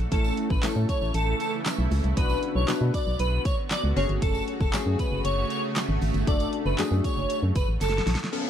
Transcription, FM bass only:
0.12 0.31 A1 loud
0.50 0.60 A1 loud
0.63 0.68 A2 soft
0.76 0.86 A2 loud
1.02 1.12 A1 medium
1.15 1.34 A1 loud
1.79 1.88 B1 medium
1.91 2.01 C#2 loud
2.04 2.14 C2 medium
2.17 2.37 B1 loud
2.55 2.65 B1 loud
2.68 2.73 B2 medium
2.81 2.91 B2 loud
3.07 3.17 B1 loud
3.20 3.39 B1 loud
3.84 3.94 C#2 medium
3.97 4.06 F#1 loud
4.09 4.19 G1 medium
4.22 4.42 F#1 loud
4.60 4.70 F#1 loud
4.74 4.79 F#2 medium
4.86 4.96 F#2 loud
5.12 5.22 F#1 medium
5.25 5.44 F#1 medium
5.89 5.99 G#1 loud
6.02 6.12 G#1 loud
6.14 6.24 G1 loud
6.27 6.47 F#1 loud
6.66 6.76 F#1 loud
6.78 6.83 F#2 medium
6.91 7.01 F#2 loud
7.17 7.27 F#1 loud
7.43 7.53 F#2 medium
7.56 7.65 F#1 loud
7.68 7.78 A1 medium
7.81 8.01 F#1 loud
8.07 8.17 A#1 loud

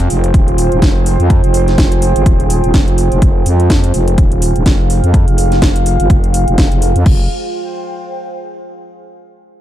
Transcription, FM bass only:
0.10 0.32 F1 loud
0.34 0.70 D#1 loud
0.72 0.80 D#1 medium
0.82 1.18 F1 medium
1.20 1.42 F2 medium
1.44 1.76 F1 loud
1.78 2.14 F1 loud
2.16 2.24 G1 loud
2.26 2.62 D#1 loud
2.64 2.72 D#1 loud
2.74 3.10 F1 medium
3.12 3.20 F1 loud
3.22 3.44 F1 loud
3.46 3.92 F2 medium
3.94 4.16 F1 loud
4.18 4.54 D#1 medium
4.56 4.64 D#1 loud
4.66 5.02 F1 medium
5.04 5.26 F2 medium
5.28 5.60 F1 medium
5.62 5.98 F1 loud
6.00 6.08 G1 loud
6.10 6.46 F1 loud
6.48 6.56 F1 medium
6.58 6.70 F1 loud
6.72 6.94 F1 medium
6.96 7.04 F2 medium
7.06 7.28 F1 loud

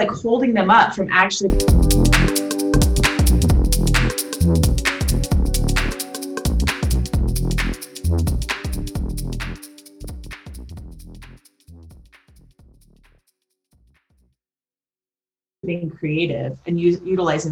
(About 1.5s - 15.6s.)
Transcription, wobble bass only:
1.68 2.26 E1 loud
2.74 2.81 E1 loud
2.96 3.04 E1 medium
3.27 3.40 B1 medium
3.42 3.49 E2 medium
3.50 4.08 E1 loud
4.41 4.62 E2 medium
4.63 4.77 E1 medium
5.09 5.22 E1 medium
5.32 5.89 D1 loud
6.45 6.61 A1 medium
6.60 6.67 D2 medium
6.91 7.04 B1 medium
7.13 7.71 E1 loud
8.04 8.25 E2 medium
8.27 8.40 E1 medium
8.73 8.86 D1 medium
8.95 9.53 E1 loud
10.01 10.08 E1 loud
10.24 10.31 E1 medium
10.55 10.68 B1 medium
10.69 10.76 E2 medium
10.77 11.35 E1 loud
11.68 11.89 E2 medium
11.91 12.04 E1 medium
12.36 12.49 E1 medium
12.59 13.17 D1 medium
13.73 13.89 A1 medium
13.87 13.95 D2 medium
14.18 14.31 B1 medium

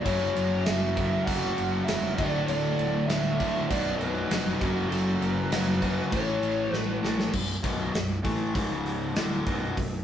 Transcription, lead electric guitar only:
0.03 0.67 C#5 loud
0.64 1.24 E5 loud
1.24 1.84 F#5 medium
1.84 2.17 E5 loud
2.14 2.45 D5 loud
2.46 3.09 D5 loud
3.06 3.70 E5 medium
3.69 3.98 D5 medium
3.98 4.61 B4 medium
4.60 4.88 F#4 medium
4.89 5.21 A4 loud
5.21 6.11 B4 loud
6.12 6.74 C#5 medium
6.74 6.99 B4 medium

